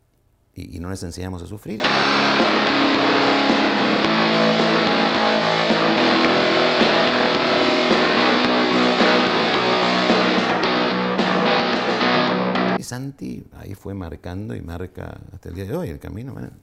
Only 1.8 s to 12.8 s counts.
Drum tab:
CC |x---------------|----------------|----------------|----------------|
HH |--o-o-o-o-o-o-o-|o-o-o-o-o-o-o-o-|o-o-o-o-o-o-o-o-|o-o-o-o-o-o-o---|
SD |----o-------o---|----o-------o---|----o-------o---|----o-------o-o-|
T1 |----------------|----------------|----------------|----------------|
T2 |----------------|----------------|----------------|----------------|
FT |----------------|----------------|----------------|---------------o|
BD |o-----o-o-------|o-----o-o-------|o-----o-o-------|o-----o-o-------|

CC |----------------|
HH |o---o-----------|
SD |----o---oo------|
T1 |-----------o----|
T2 |------------o---|
FT |--------------oo|
BD |o------oo-------|